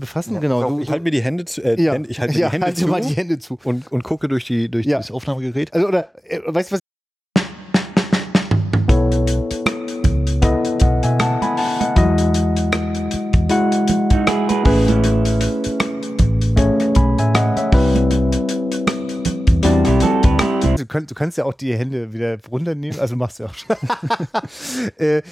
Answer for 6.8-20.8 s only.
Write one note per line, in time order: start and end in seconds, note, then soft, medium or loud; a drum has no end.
7.36 snare medium
7.74 snare medium
7.97 snare medium
8.13 snare medium
8.35 snare medium
8.51 mid tom medium
8.73 mid tom medium
8.88 9.38 B1 medium
8.88 9.99 B3 medium
8.88 10.00 E4 medium
8.88 10.00 A4 medium
8.88 10.01 C#5 medium
8.88 kick loud
8.88 closed hi-hat medium
8.88 muted conga soft
9.12 closed hi-hat medium
9.27 closed hi-hat medium
9.51 muted fingered electric bass stroke soft
9.51 closed hi-hat soft
9.66 cross-stick loud
9.66 closed hi-hat medium
9.66 high conga medium
9.88 closed hi-hat soft
10.04 10.54 C#2 medium
10.04 kick medium
10.04 closed hi-hat medium
10.04 low conga medium
10.27 closed hi-hat soft
10.42 11.53 B3 medium
10.42 11.54 E4 medium
10.42 11.54 A4 medium
10.42 10.81 D#5 medium
10.42 kick medium
10.42 closed hi-hat medium
10.65 closed hi-hat soft
10.80 11.00 B1 medium
10.80 11.03 D#5 soft
10.80 11.03 F#5 medium
10.80 kick medium
10.80 closed hi-hat medium
10.80 muted conga soft
11.03 11.35 B2 medium
11.03 11.19 E5 medium
11.03 11.19 G#5 medium
11.03 closed hi-hat medium
11.20 11.42 F#5 soft
11.20 11.41 A5 medium
11.20 cross-stick loud
11.20 closed hi-hat medium
11.20 high conga medium
11.42 11.58 G#5 medium
11.42 11.57 B5 medium
11.42 closed hi-hat soft
11.42 high conga soft
11.57 11.79 F#5 medium
11.57 11.79 A5 medium
11.57 open hi-hat medium
11.80 11.97 D#5 soft
11.80 12.17 F#5 medium
11.80 closed hi-hat soft
11.80 high conga medium
11.96 13.08 E2 medium
11.96 12.04 F#3 medium
11.96 13.07 E4 medium
11.96 13.08 F#4 medium
11.96 13.08 D#5 medium
11.96 kick loud
11.96 closed hi-hat medium
11.96 muted conga soft
12.02 13.10 G#3 medium
12.18 closed hi-hat medium
12.34 closed hi-hat medium
12.57 closed hi-hat soft
12.72 cross-stick loud
12.72 closed hi-hat medium
12.72 high conga medium
12.95 closed hi-hat soft
13.11 muted fingered electric bass stroke soft
13.11 closed hi-hat medium
13.33 13.47 E2 medium
13.33 kick medium
13.33 closed hi-hat soft
13.49 14.61 G#3 medium
13.49 14.61 E4 medium
13.49 14.61 F#4 medium
13.49 14.62 F#5 medium
13.49 closed hi-hat medium
13.49 muted conga soft
13.72 closed hi-hat soft
13.88 closed hi-hat medium
13.88 muted conga soft
13.88 low conga medium
14.10 14.27 D#4 medium
14.10 14.27 F#4 medium
14.10 kick medium
14.10 closed hi-hat medium
14.27 14.48 E4 medium
14.27 14.48 G#4 medium
14.27 cross-stick medium
14.27 closed hi-hat medium
14.27 high conga medium
14.49 14.64 G#4 medium
14.49 14.64 B4 medium
14.49 closed hi-hat soft
14.49 high conga medium
14.64 15.46 A1 medium
14.64 15.89 A3 medium
14.64 15.89 C#4 medium
14.64 14.86 E4 medium
14.64 14.86 G#4 medium
14.64 15.90 G#4 medium
14.64 15.90 B4 medium
14.64 kick loud
14.64 open hi-hat medium
14.88 15.99 C#4 medium
14.88 15.99 E4 medium
14.88 closed hi-hat medium
14.88 high conga medium
15.04 closed hi-hat medium
15.04 muted conga soft
15.25 closed hi-hat medium
15.41 closed hi-hat medium
15.64 muted fingered electric bass stroke soft
15.64 closed hi-hat soft
15.80 cross-stick loud
15.80 closed hi-hat medium
15.80 high conga medium
16.03 closed hi-hat soft
16.19 16.69 A1 medium
16.19 kick medium
16.19 closed hi-hat medium
16.19 low conga medium
16.41 closed hi-hat soft
16.56 17.68 A3 medium
16.56 17.68 C#4 medium
16.56 17.68 G#4 medium
16.56 16.96 C#5 medium
16.56 kick medium
16.56 closed hi-hat medium
16.56 muted conga soft
16.80 cross-stick soft
16.80 closed hi-hat soft
16.95 17.14 B1 medium
16.95 17.18 G#5 soft
16.95 17.17 B5 medium
16.95 kick medium
16.95 closed hi-hat medium
16.95 muted conga soft
17.18 17.50 A2 medium
17.18 17.34 E5 medium
17.18 17.34 G#5 medium
17.18 closed hi-hat medium
17.35 17.56 D#5 medium
17.35 17.56 F#5 medium
17.35 cross-stick loud
17.35 closed hi-hat medium
17.35 high conga medium
17.56 17.94 C#5 soft
17.56 17.93 E5 medium
17.56 closed hi-hat soft
17.56 high conga soft
17.72 18.35 C2 medium
17.72 18.96 G3 medium
17.72 18.97 C4 medium
17.72 18.97 E4 medium
17.72 18.97 B4 medium
17.72 kick loud
17.72 cross-stick soft
17.72 open hi-hat medium
17.95 closed hi-hat medium
17.95 high conga medium
18.11 closed hi-hat medium
18.11 muted conga soft
18.32 closed hi-hat medium
18.49 closed hi-hat medium
18.72 closed hi-hat soft
18.87 cross-stick loud
18.87 closed hi-hat medium
18.87 high conga medium
19.09 closed hi-hat soft
19.25 muted fingered electric bass stroke soft
19.25 closed hi-hat medium
19.25 low conga medium
19.47 19.61 E2 medium
19.47 kick medium
19.47 closed hi-hat soft
19.63 19.83 E2 medium
19.63 20.75 G3 medium
19.63 20.75 C4 medium
19.63 19.86 D4 medium
19.63 20.75 E4 medium
19.63 19.86 F#4 medium
19.63 20.76 D5 medium
19.63 closed hi-hat medium
19.63 muted conga soft
19.85 20.00 B1 medium
19.85 20.02 E4 medium
19.85 20.02 G4 medium
19.85 cross-stick soft
19.85 closed hi-hat soft
20.00 20.24 F#4 medium
20.00 20.24 A4 medium
20.00 closed hi-hat medium
20.00 muted conga soft
20.00 low conga medium
20.23 20.38 D2 medium
20.23 20.39 G4 medium
20.23 20.40 B4 medium
20.23 kick medium
20.23 closed hi-hat soft
20.39 20.62 E4 medium
20.39 20.62 G4 medium
20.39 muted fingered electric bass stroke soft
20.39 cross-stick medium
20.39 closed hi-hat medium
20.39 high conga medium
20.62 20.77 C2 medium
20.62 20.77 C4 soft
20.62 20.77 E4 medium
20.62 closed hi-hat soft
20.62 high conga medium